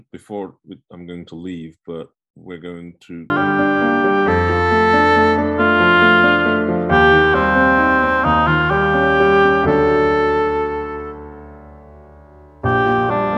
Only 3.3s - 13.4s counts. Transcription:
Already playing: grand piano G2 D3 G3 A#3 D4
3.37 grand piano G3, cor anglais G4
3.59 grand piano D4
3.81 grand piano A#3
4.04 grand piano G3
4.26 grand piano F2, cor anglais A4
4.49 grand piano F3
4.71 grand piano A3
4.93 grand piano D4
5.16 grand piano A3
5.38 grand piano D4
5.59 grand piano A3, cor anglais F4
5.80 grand piano F3
6.02 grand piano A3
6.23 grand piano D4
6.45 grand piano A3
6.68 grand piano F3
6.89 grand piano D#2, cor anglais G4
7.11 grand piano D#3
7.34 grand piano G3, cor anglais C4
7.56 grand piano C4
7.78 grand piano D#4
8.03 grand piano C4
8.24 grand piano D#2, cor anglais D#4
8.47 grand piano D#3, cor anglais F4
8.70 grand piano G3, cor anglais G4
8.94 grand piano C#4
9.20 grand piano G3
9.44 grand piano C#4
9.63 grand piano D2 F#3 A3 D4, cor anglais A4
12.63 grand piano A#1, cor anglais G4
12.86 grand piano A#2
13.09 grand piano G3, cor anglais D4
13.33 grand piano A#3

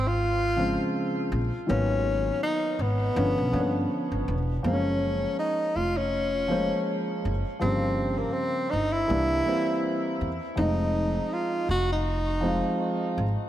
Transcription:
Already playing: upright bass G#1
0.07 tenor saxophone F4
0.56 grand piano C#3 F3 G#3 C4
1.32 upright bass A#1
1.67 upright bass G#1, grand piano D#3 F#3 A#3 B3, tenor saxophone C#4
2.43 tenor saxophone D#4
2.79 upright bass G#1, tenor saxophone B3
3.15 upright bass G1, grand piano D3 F3 B3 C#4
3.38 upright bass B1
3.52 upright bass G2, grand piano D3 F3 A#3 C#4
3.60 grand piano B3
4.12 upright bass G1
4.28 upright bass E1
4.63 upright bass F#1, grand piano F3 G#3 A#3 C4, tenor saxophone C#4
4.73 grand piano C#4
5.39 tenor saxophone D#4
5.76 upright bass F1, tenor saxophone F4
5.97 tenor saxophone C#4
6.48 grand piano F3 G#3 A#3 C5
7.25 upright bass F#1
7.59 upright bass G1, grand piano C#3 F3 G3 A#3, tenor saxophone C4
8.18 tenor saxophone A#3
8.33 tenor saxophone C4
8.70 upright bass G1, tenor saxophone D#4
8.92 tenor saxophone E4
9.08 upright bass C2, grand piano E3 G3 A#3 D4
9.45 grand piano E3 G3 A#3 C4
10.21 upright bass E2
10.55 upright bass F1, grand piano F3 G#3 C4 D#4, tenor saxophone D#4
11.33 tenor saxophone F4
11.69 upright bass F1, tenor saxophone F#4
11.92 tenor saxophone D#4
12.41 grand piano F3 G#3 C4 F4
13.18 upright bass G#1

